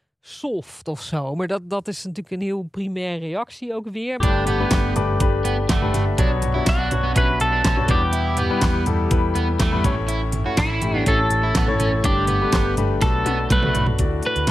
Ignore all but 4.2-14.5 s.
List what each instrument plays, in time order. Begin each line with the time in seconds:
Already playing: clean electric guitar G4
4.23 picked electric bass G1, grand piano G2 D3 A3 D4 G4 B4, overdriven electric guitar D4, kick, closed hi-hat
4.47 overdriven electric guitar B3, closed hi-hat, floor tom
4.60 grand piano A3 D4 G4 B4
4.71 picked electric bass G1, kick, snare, clap, closed hi-hat
4.96 picked electric bass G1, grand piano A3 D4 G4 B4 D6, closed hi-hat, floor tom
5.20 picked electric bass G1, grand piano A3 D4 G4 B4 B5, kick, closed hi-hat
5.44 picked electric bass G1, overdriven electric guitar B3, grand piano G5, closed hi-hat
5.69 picked electric bass G1, overdriven electric guitar A3, grand piano F#5, kick, snare, clap, closed hi-hat
5.82 grand piano A3 D4 G4 B4, floor tom
5.94 picked electric bass G1, grand piano E5, snare, closed hi-hat, floor tom
6.18 picked electric bass B1, grand piano B2 F#3 B3 D4 F#4 C#5, overdriven electric guitar D4, kick, closed hi-hat
6.42 closed hi-hat, floor tom
6.54 grand piano B3 D4 F#4 C#5, overdriven electric guitar E4
6.66 picked electric bass B1, clean electric guitar F#4, kick, snare, clap, closed hi-hat
6.79 overdriven electric guitar D4
6.91 picked electric bass B1, grand piano B3 D4 F#4 C#5, closed hi-hat, floor tom
7.03 overdriven electric guitar B3
7.15 picked electric bass B1, grand piano B3 D4 F#4 E5, overdriven electric guitar C#4, clean electric guitar B4, kick, closed hi-hat
7.40 picked electric bass B1, clean electric guitar A4, closed hi-hat
7.52 overdriven electric guitar D4
7.64 picked electric bass B1, overdriven electric guitar C#4, kick, snare, clap, closed hi-hat
7.76 grand piano B3 D4 F#4 C#5, floor tom
7.88 picked electric bass E2, grand piano B2 G3 B3 E4 B4, overdriven electric guitar D4, clean electric guitar G4, kick, closed hi-hat, floor tom
8.13 overdriven electric guitar E4, closed hi-hat
8.37 overdriven electric guitar B3, closed hi-hat, floor tom
8.50 grand piano G3 B3 E4 B4
8.61 picked electric bass E2, kick, snare, clap, closed hi-hat
8.86 picked electric bass E2, grand piano G3 B3 E4 A4, closed hi-hat, floor tom
9.11 picked electric bass E2, grand piano G3 B3 E4 B4, kick, closed hi-hat
9.35 picked electric bass E2, overdriven electric guitar B3, closed hi-hat
9.60 picked electric bass E2, overdriven electric guitar A3, kick, snare, clap, closed hi-hat
9.72 grand piano G3 B3 E4 B4, floor tom
9.84 picked electric bass A1, grand piano A2 E3 A3 C#4 E4 C#5, kick, closed hi-hat, floor tom
10.08 overdriven electric guitar E4, closed hi-hat
10.32 closed hi-hat, floor tom
10.45 grand piano A3 C#4 E4 C#5, overdriven electric guitar F#4
10.57 picked electric bass A1, clean electric guitar E4, kick, snare, clap, closed hi-hat
10.70 overdriven electric guitar E4
10.82 picked electric bass A1, grand piano A3 C#4 E4 G4, closed hi-hat, floor tom
10.94 overdriven electric guitar B3
11.06 picked electric bass A1, grand piano A3 C#4 E4 C#5, overdriven electric guitar C#4, clean electric guitar A4, kick, closed hi-hat
11.30 picked electric bass A1, closed hi-hat
11.43 overdriven electric guitar E4
11.55 picked electric bass A1, overdriven electric guitar B3, kick, snare, clap, closed hi-hat
11.67 grand piano A3 C#4 E4 C#5, floor tom
11.79 picked electric bass A1, overdriven electric guitar C#4, closed hi-hat, floor tom
12.04 picked electric bass G1, grand piano G2 D3 A3 D4 G4 B4, overdriven electric guitar D4, clean electric guitar G4, kick, closed hi-hat
12.27 overdriven electric guitar B3, closed hi-hat, floor tom
12.42 grand piano A3 D4 G4 B4
12.52 picked electric bass G1, kick, snare, clap, closed hi-hat
12.77 picked electric bass G1, grand piano A3 D4 G4 B4, closed hi-hat, floor tom
13.01 picked electric bass B1, grand piano B2 F#3 A3 D4 F#4 B4, clean electric guitar A4, kick, snare, closed hi-hat
13.25 picked electric bass B1, overdriven electric guitar B3, closed hi-hat, high tom
13.50 picked electric bass B1, overdriven electric guitar A3, clean electric guitar B4, kick, closed hi-hat, mid tom
13.63 grand piano A3 D4 F#4 B4, mid tom
13.74 picked electric bass B1, closed hi-hat, floor tom
13.86 floor tom
13.99 picked electric bass D2, grand piano A2 A3 D4 F#4 D5, kick, closed hi-hat
14.23 clean electric guitar B4, closed hi-hat
14.36 picked electric bass D2, closed hi-hat
14.47 snare, closed hi-hat